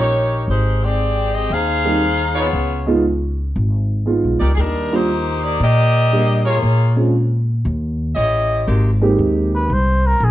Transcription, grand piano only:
1.84 G3 A#3 C4 D#4
2.87 G#3 B3 D#4 F4
4.06 G#3 B3 D#4 F4
4.92 G3 A#3 D4 F4
6.12 G3 A#3 D4 G4
6.96 G#3 C4 C#4 F4
9.01 G#3 A#3 C4 D#4 G4

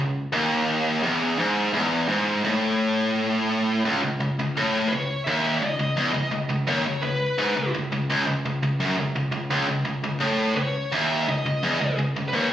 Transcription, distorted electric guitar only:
Already playing: C#2
0.33 D#2
1.03 E2
1.39 G#2
1.73 E2
2.08 G#2
2.44 A2
3.85 C#2
4.03 C#2
4.20 C#2
4.39 C#2
4.57 A2
4.93 C#2
5.27 D#2
5.62 C#2
5.79 C#2
5.97 E2
6.14 C#2
6.32 C#2
6.50 C#2
6.68 D#2
6.86 C#2
7.03 C#2
7.38 G#2
7.57 C#2
7.74 C#2
7.92 C#2
8.10 C#2
8.27 C#2
8.45 C#2
8.63 C#2
8.80 F#2
8.97 C#2
9.16 C#2
9.32 C#2
9.51 C#2
9.69 C#2
9.85 C#2
10.03 C#2
10.20 A2
10.56 C#2
10.92 D#2
11.28 C#2
11.46 C#2
11.63 E2
11.81 C#2
11.98 C#2
12.16 C#2
12.33 D#2

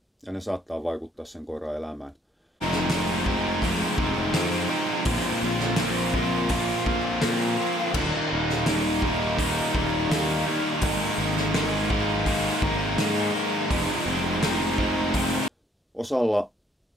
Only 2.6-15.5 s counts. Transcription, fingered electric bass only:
Already playing: F1
3.98 F1
4.33 F2
5.06 A#1
5.43 A#1
6.86 A#1
7.24 A#2
7.94 D#1
8.33 D#1
9.74 D#1
10.11 D#2
10.82 G#1
11.18 G#1
12.62 G#1
12.97 G#2
13.71 F1
14.06 F1

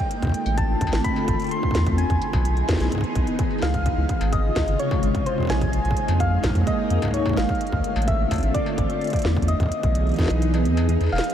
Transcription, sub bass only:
0.22 D2
0.46 A1
0.81 D2
0.93 A1
1.28 A1
1.75 E2
2.10 E2
2.33 B1
2.69 E2
2.80 B1
3.15 B1
3.62 C#2
3.98 C#2
4.21 G#1
4.56 C#2
4.68 G#1
5.03 G#1
5.50 A#1
5.85 A#1
6.08 F2
6.43 A#1
6.55 F2
6.90 F2
7.37 G#1
7.72 D2
7.96 A1
8.31 D2
8.43 A1
8.78 A1
9.25 E2
9.60 E2
9.83 B1
10.19 E2
10.30 B1
10.65 E2
10.89 E2
11.01 E2
11.12 E1

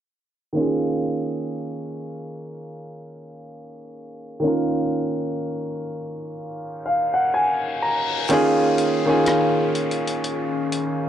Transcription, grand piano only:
0.53 D#3 A#3 C#4
0.58 F4 G#4
4.40 D#3 A#3 C#4
4.46 F4 A#4
6.86 F5
7.14 F#5
7.34 G#5
7.82 A#5
8.29 D#3 A#3 C#4 F4 G#4
9.06 D#3 A#3 C#4 F4 G#4

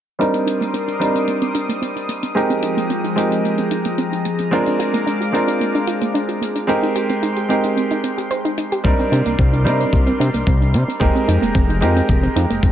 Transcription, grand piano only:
0.19 G3 C4 D4 D#4 A#4
1.00 G3 C4 D4 D#4 A#4
2.35 G#3 C4 D#4 G4 A#4
3.16 G#3 C4 D#4 G4 A#4
4.51 G#3 C4 D4 F4 A#4
5.32 G#3 C4 D4 F4 A#4
6.67 G#3 C4 D#4 G4 A#4
7.49 G#3 C4 D#4 G4 A#4
8.84 G3 C4 D4 D#4 A#4
9.65 G3 C4 D4 D#4 A#4
11.00 G#3 C4 D#4 G4 A#4
11.81 G#3 C4 D#4 G4 A#4

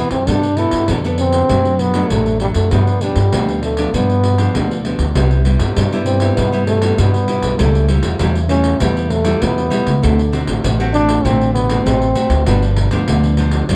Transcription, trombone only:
Already playing: B3
0.12 C4
0.29 D4
0.58 E4
1.19 C4
1.80 B3
2.11 A3
2.41 G3
2.54 A3
2.71 B3
3.02 G3
3.63 A3
3.94 B3
6.05 C4
6.37 B3
6.67 A3
6.99 B3
7.60 A3
8.50 C#4
8.82 B3
9.11 A3
9.43 B3
10.04 A3
10.93 D4
11.24 C4
11.54 B3
11.86 C4
12.48 B3

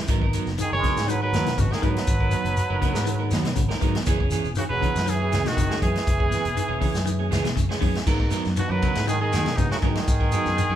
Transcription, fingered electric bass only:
0.08 G#1
0.46 F#1
0.72 F#1
0.97 G#2
1.32 D#2
1.47 muted fingered electric bass stroke
1.57 G#1
1.83 G#2
2.08 G#1
2.45 F#1
2.70 F#1
2.94 G#2
3.31 D#2
3.45 muted fingered electric bass stroke
3.57 G#1
3.82 G#2
4.07 F#1
4.44 E1
4.70 E1
4.95 F#2
5.33 C#2
5.46 muted fingered electric bass stroke
5.57 F#1
5.82 F#2
6.07 F#1
6.45 E1
6.69 E1
6.94 F#2
7.32 C#2
7.44 muted fingered electric bass stroke
7.56 F#1
7.82 F#2
8.07 G#2
8.46 F#2
8.70 F#2
8.97 G#2
9.33 D#2
9.46 muted fingered electric bass stroke
9.58 G#2
9.83 G#2
10.08 G#2
10.46 F#2
10.69 F#2

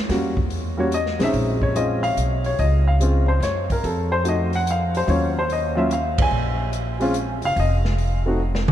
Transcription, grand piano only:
0.09 G3 A#3 C#4 F#4
0.77 G3 A#3 C#4 F#4 C#5
0.94 D#5
1.19 G#3 C4 C#4 D#4 E5
1.63 C#5
1.75 G#3 C4 C#4 F4 D#5
2.03 F5
2.46 C#5
2.59 D#5
2.88 F5
3.00 G#3 C4 C#4 F4
3.28 C5
3.43 C#5
3.72 A#4
3.85 A4
4.12 C5
4.23 A3 C4 D#4 F#4
4.28 D#5
4.55 F#5
4.71 F5
4.97 C5
5.06 F#3 A#3 C#4 F4 C#5
5.39 C5
5.52 D#5
5.75 F#3 A#3 C#4 F4 E5
5.93 F5
6.22 G#5
7.00 G#3 C4 C#4 F4
7.45 F5
7.60 D#5
8.26 A3 C4 D#4 F#4

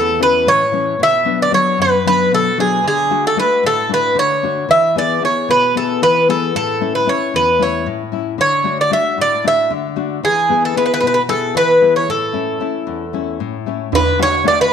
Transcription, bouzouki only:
Already playing: A4
0.23 B4
0.48 C#5
1.03 E5
1.42 D5
1.54 C#5
1.82 B4
2.07 B4
2.34 A4
2.60 G#4
2.88 G#4
3.27 A4
3.39 B4
3.66 A4
3.94 B4
4.19 C#5
4.71 E5
4.98 D5
5.25 C#5
5.51 B4
5.77 A4
6.03 B4
6.30 A4
6.56 A4
6.95 B4
7.09 C#5
7.36 B4
7.62 C#5
8.41 C#5
8.81 D5
8.93 E5
9.21 D5
9.48 E5
10.25 G#4
10.65 A4
10.77 B4
10.86 B4
10.94 B4
11.01 B4
11.07 B4
11.14 B4
11.29 A4
11.57 B4
11.96 C#5
12.10 A4
13.95 B4
14.22 C#5
14.48 D5
14.61 B4

